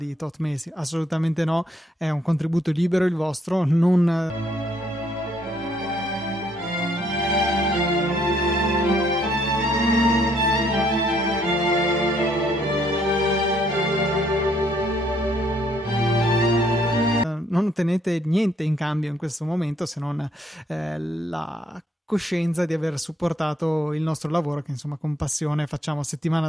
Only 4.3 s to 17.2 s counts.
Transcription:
Already playing: A1 A2 C#4 E4 E5
4.48 C#4
4.67 A3
4.86 C#4
5.05 E4
5.25 A4
5.44 G3 E4 G5
5.64 C#4
5.82 A3
6.02 C#4
6.21 E4
6.41 A4
6.61 F3 E4 F5
6.80 C#4
6.99 D2 G3 A3 D4 F4 F5 G5
7.73 F3 F5
8.10 G3 A3 F4 C5 A5
8.86 G3 G5
9.23 C#2 A3 E4 A4 C#5 A5
9.60 A#3 A#5
10.33 A3 E4 A4 E5 A5
10.51 A#3 A#5
10.70 G3 G5
10.89 A3 A5
11.07 G3 G5
11.43 D2 F3 F4 D5 F5
12.20 E3 E5
12.57 D3 G3 G4 A#4 D5
12.98 G3 G5
13.69 F3 A3 A4 D5 F5
14.78 C2 A3
15.84 A#1 G3 A#3 F4 G4 D5 G5
16.21 A3 A5
16.38 A#3 A#5
16.55 A3 A5
16.91 A1 A#3 D4 G4 A#5

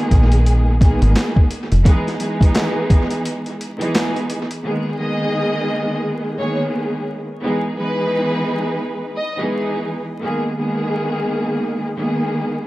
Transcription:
Already playing: D#3 G#3 A#3 B3 G#4
0.11 A#1, kick, closed hi-hat
0.32 closed hi-hat
0.46 closed hi-hat
0.79 D#3 G#3 A#3 B3 G#4, kick, closed hi-hat
1.02 G#1, closed hi-hat
1.16 snare, clap, closed hi-hat
1.36 kick
1.51 closed hi-hat
1.72 F1, closed hi-hat
1.83 E3 G#3 B3 D#4 G#4, kick, closed hi-hat
2.07 snare, closed hi-hat
2.19 E3 G#3 B3 D#4 G#4, closed hi-hat
2.41 kick, closed hi-hat
2.55 snare, clap, closed hi-hat
2.90 kick, closed hi-hat
3.11 closed hi-hat
3.25 closed hi-hat
3.46 closed hi-hat
3.61 closed hi-hat
3.78 E3 G#3 B3 D#4 G#4, closed hi-hat
3.95 snare, clap, closed hi-hat
4.16 closed hi-hat
4.30 closed hi-hat
4.51 closed hi-hat
4.63 D#3 G#3 A#3 B3 G#4
4.98 D#3 G#3 A#3 B3 G#4 D#5
6.38 D#3 G#3 A#3 B3 G#4 C#5
7.42 E3 G#3 B3 D#4 G#4
7.77 E3 G#3 B3 D#4 G#4 B4
9.17 D#5
9.36 E3 G#3 B3 D#4 G#4
10.21 D#3 G#3 A#3 B3 G#4
10.56 D#3 G#3 A#3 B3 G#4
11.96 D#3 G#3 A#3 B3 G#4

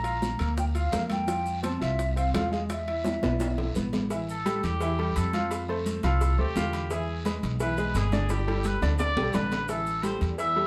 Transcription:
Already playing: A#1 A#5
0.03 F4 F5, high bongo, high conga, high timbale, maracas
0.22 high bongo, high conga, low timbale, short guiro, maracas
0.39 D2 A#3 A#4, high timbale, short guiro, maracas
0.57 G5, high bongo, high conga, long guiro, maracas
0.75 F4 F5, high bongo, high conga, high timbale, maracas
0.92 F2 A#3 A#4, high bongo, low bongo, high conga, high timbale, low timbale, short guiro, maracas
1.10 G5, high bongo, high conga, high timbale, short guiro, maracas
1.27 F3 F4, high bongo, high conga, high timbale, long guiro, maracas
1.46 high conga, maracas
1.63 C4 C5 A5, high bongo, high conga, high timbale, low timbale, short guiro, maracas
1.81 C2 F4 E5, high conga, high timbale, short guiro, maracas
1.99 high bongo, high conga, long guiro, maracas
2.16 C4 C5 F5, high conga, high timbale, maracas
2.34 E2 F3 F4 F5, high bongo, low bongo, high conga, high timbale, low timbale, short guiro, maracas
2.52 G#3 G#4 F5, high conga, short guiro, maracas
2.70 E5, high bongo, high conga, high timbale, long guiro, maracas
2.87 E4 E5, high bongo, high conga, high timbale
3.04 high bongo, high conga, high timbale, short guiro, maracas
3.23 B1 B3 B4, high bongo, high timbale, short guiro, maracas
3.40 high bongo, high conga, high timbale, long guiro, maracas
3.58 E4 E5, low bongo, high conga, low timbale
3.75 A1 B3 B4, high conga, short guiro, maracas
3.93 low bongo, high conga, low timbale, short guiro, maracas
4.10 E3 E4 E5, cowbell, low agogo, long guiro, maracas
4.29 A4, high conga, maracas
4.46 G3 G4 A4, cowbell, high conga, low agogo, short guiro, maracas
4.63 E2 G4, cowbell, short guiro, maracas
4.81 E3 E4 E5, cowbell, high conga, low agogo, long guiro, maracas
4.98 G3 G4 A4, high conga, low agogo
5.16 F2 A4, cowbell, high conga, low agogo, short guiro, maracas
5.33 F3 F4 F5, cowbell, high conga, short guiro, maracas
5.50 cowbell, high conga, low agogo, long guiro, maracas
5.68 A3 A4 C5, high conga, low agogo
5.86 cowbell, high conga, short guiro, maracas
6.03 C2 F3 F4 A4 F5, cowbell, high conga, low conga, low agogo, short guiro, maracas
6.21 cowbell, high conga, low conga, low agogo, long guiro, maracas
6.38 D2 A3 G4 A4 C5, high conga
6.56 E2 D3 F4 F5, cowbell, high conga, low timbale, low agogo, short guiro, maracas
6.73 cowbell, high conga, low agogo, short guiro, maracas
6.90 E3 E4 G#4 E5, cowbell, high conga, low agogo, long guiro, maracas
7.08 high conga
7.25 G#3 G#4 B4, cowbell, high conga, low agogo, short guiro, maracas
7.43 B1, cowbell, short guiro, maracas
7.60 E3 E4 B4 E5, cowbell, high conga, low agogo, long guiro, maracas
7.77 G#3 G#4 B4, high conga, low agogo, maracas
7.94 G1 G#4, cowbell, low timbale, low agogo, short guiro, maracas
8.12 D3 D4 D5, cowbell, high conga, short guiro, maracas
8.29 G4, cowbell, high conga, high timbale, low agogo, long guiro, maracas
8.47 G3 G4 A4, high timbale, low agogo
8.64 B4, cowbell, high conga, short guiro, maracas
8.82 D2 D3 D4 D5, cowbell, high conga, low conga, low timbale, low agogo, short guiro, maracas
8.98 D5, cowbell, high conga, low conga, low timbale, low agogo, long guiro, maracas
9.17 B1 G3 G4 A4, low timbale
9.33 A1 D3 D4 B4 D5, cowbell, high conga, low timbale, low agogo, short guiro, maracas
9.51 cowbell, high conga, low timbale, low agogo, short guiro, maracas
9.68 E3 E4 A4 E5, cowbell, high conga, low agogo, long guiro, maracas
9.86 high conga, maracas
10.03 G3 G4 A4 C5, cowbell, high conga, low agogo, short guiro, maracas
10.21 E2, cowbell, short guiro, maracas
10.38 E3 E4 E5, cowbell, high conga, low agogo, long guiro, maracas
10.55 G3 G4 A4, high conga, low agogo

